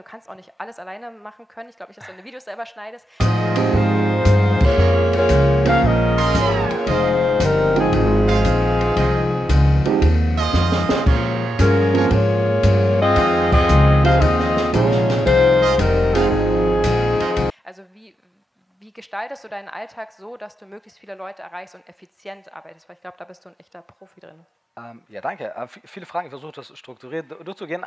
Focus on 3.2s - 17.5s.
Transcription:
Already playing: F4 C5 D#5
3.20 F2 A2 D#3 F3 G#3 C4 D#4 G#4, kick, hi-hat pedal, ride
3.55 F3 G#3 C4 D#4 G4, ride
3.73 F2 G#2 D#3 G#3 C4 D#4 F4 C5, kick
4.25 F2 G2 D#3 G#3 C4, kick, hi-hat pedal, ride
4.61 A#3 F4 G#4 C#5, muted upright bass stroke, kick, crash
4.77 F2 A#2 F3 G#3 C#4 F4 G#4 A#4 C#5
5.13 A#3 F4 C#5, ride
5.17 G#4
5.29 C#2 A#2 F3 G#3 C#4, kick, hi-hat pedal, ride
5.65 F3 A#3 C#4 G#4 A#4 C5 F5, ride
5.82 A#1 A#2 F3 G#3 C#4 G#4 A#4 D#5, kick
6.18 F4 G#4 A#4 C6, ride
6.35 G#1 A#2 F3 G#3 A#3 C#4 F4 G#4 C#5, kick, hi-hat pedal, ride
6.70 muted upright bass stroke, ride
6.86 F1 F2 D#3 G#3 C4 D#4 F4 G#4 C5 D#5, kick, ride
7.39 G1 F2 D#3 G3 G#3 C4 D#4 A#4, kick, hi-hat pedal, ride
7.76 F3 G#3 C4 D#4 G#4 G5, ride
7.92 G#1 F2 D#3 F3 G#3 C4 D#4 G#4, kick, ride
8.28 F4 G#4 C5 F5, ride
8.44 A#1 F2 D#3 G#3 C4, kick, hi-hat pedal, ride
8.81 ride
8.96 C2 F2 D#3 G#3 C4 F4 G#4 C5 D#5, kick, ride
9.49 C#2 F2 D#3 G#3 C4, kick, hi-hat pedal, ride
9.85 F3 G#3 C4 D#4 G4, muted upright bass stroke, ride
10.01 D#2 F2 D#3 G#3 C4, kick, ride
10.37 F4 G#4 C5 D#5
10.53 F2 D#3 G#3 C4, snare, hi-hat pedal
10.72 snare
10.89 muted upright bass stroke, snare
11.05 A#2 F3 G#3 C#4 F4 G#4 A#4 C#5, kick, crash
11.59 G2 A#2 F3 G#3 C#4 F4 G#4 A#4, kick, hi-hat pedal, ride
11.94 F3 A#3 C4 C#4 F4 G#4 A#4 C#5, ride
12.10 G#2 A#2 F3 G#3 A#3 C#4 F4 G#4 C#5, kick, ride
12.63 G2 A#2 F3 G#3 C#4, kick, hi-hat pedal, ride
13.01 C4 F4 G#4 D#5
13.16 F2 D#3 G#3 C4 F4 G#4 C5 D#5, kick, ride
13.52 C4 F4 G#4 D#5, kick, crash
13.68 C#2 F2 D#3 G#3 C4, hi-hat pedal
14.04 F3 G#3 C4 D#4 F4 G4 G#4 C5 D#5 F5, ride
14.19 D#2 F2 D#3 C4 F4 G#4 D#5, kick, ride
14.23 G#3 C4
14.40 snare
14.57 snare
14.72 A#1 F2 C3 D#3 F3 G#3 D#4 F4 G#4 C#5, kick, hi-hat pedal, ride
14.76 C4
14.91 snare
15.10 snare, ride
15.25 C2 F2 D#3 G#3 D#4 F4 C5, kick, ride
15.30 C4
15.62 F4 G#4 C5 D#5
15.78 F1 F2 D#3 G3 G#3 C4 D#4 A#4, kick, hi-hat pedal, ride
16.14 F3 G#3 C4 D#4 F4 G#4 C5 F5 G5, ride
16.29 G#1 F2 D#3 F3 C4 D#4 G#4, kick
16.33 G#3 C4
16.84 A#1 F2 D#3 G#3 C4, kick, hi-hat pedal, ride
17.20 F4 G#4 C5 D#5, muted upright bass stroke, ride
17.36 C2 F2 D#3 G#3 C4, kick, ride

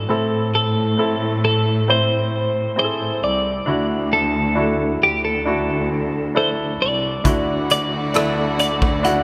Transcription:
Already playing: E3 D4 E4 F#4 G#4 A4 B4
0.08 A2 C4 E4 A4
0.55 A4
0.98 C4 E4 A4
1.45 A4
1.88 C4 E4 C5
2.76 C4 E4 G#4 C5
2.84 A4
3.22 C2 D5
3.66 D2 D3 D4 E4 F#4
4.13 A4
4.55 D4 E4 F#4
5.01 D2 G4
5.25 A4
5.45 D4 E4 F#4
6.35 D4 E4 A4 C5
6.80 C2 D5
7.24 D2 D3 A3 D4 E4 F#4, kick, closed hi-hat
7.70 D5, closed hi-hat
8.14 D4 E4 A4, cross-stick, closed hi-hat
8.59 D5, closed hi-hat
8.82 kick
9.03 D4 E4 F#4 F#5, closed hi-hat

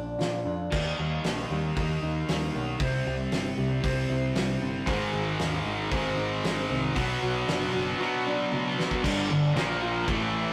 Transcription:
Already playing: A#1 A#2 D4
0.19 A#1 F4, snare, open hi-hat
0.45 F2 D4
0.70 D#2 D#3 A#3 D#4, kick, crash
0.99 D#2 G3
1.24 A#1 D#4, snare, open hi-hat
1.50 D#2 G3
1.77 D#2 D#3 A#3 D#4, kick, open hi-hat
2.03 D#2 D#4
2.28 D#2 G3, snare, open hi-hat
2.54 B1 A#3
2.79 C2 C3 G3 C4, kick, open hi-hat
3.06 C2 G3
3.32 G1 E4, snare, open hi-hat
3.58 C2 G3
3.81 C2 C3 G3 C4, kick, open hi-hat
3.86 C4
4.09 C2 E4
4.35 C2 G3, snare, open hi-hat
4.61 G1 C4
4.86 G#1 G#2 D#3 G#3, kick, open hi-hat
5.13 G#1 G#3
5.39 D#2 D#4, snare, open hi-hat
5.65 G#1 G#3
5.90 G#1 G#2 D#3 G#3 C4, kick, open hi-hat
6.17 G#1 D#4
6.43 G#1 G#3, snare, open hi-hat
6.69 C2 C4
6.94 B1 B2 F#3 B3, kick, open hi-hat
7.22 B1 F#3
7.48 F#1 D4, snare, open hi-hat
7.73 F#1 F#3
7.98 B2 F#3 B3
8.02 B3
8.26 D4
8.52 F#3, high tom
8.77 B3, snare
8.91 kick
9.03 G1 G2 D3 G3, kick, crash
9.30 G1 G2 D3
9.55 A#1 A#2 F3 A#3, snare, crash
9.82 F4
10.08 A1 A2 E3 A3, kick, crash
10.33 E3

